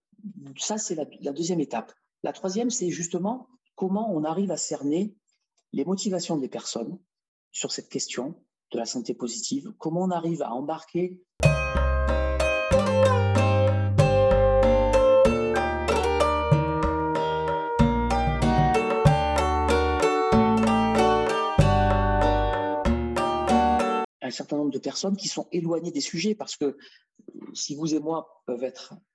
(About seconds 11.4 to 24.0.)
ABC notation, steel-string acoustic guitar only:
X:1
M:4/4
L:1/8
Q:1/4=95
K:none
V:1 name="Steel-string acoustic guitar"
C,2 [C_EG]2 G,2 [CEG]2 | G,2 [_B,DG]2 _B,,2 [DG_B]2 | _E,2 [_EG_B]2 _B,2 [G,B,E]2 | D,2 [D^F]2 A,2 [Ad^f]2 |
G,2 [G,D_B]2 _B,,2 [G,_B,D]2 |]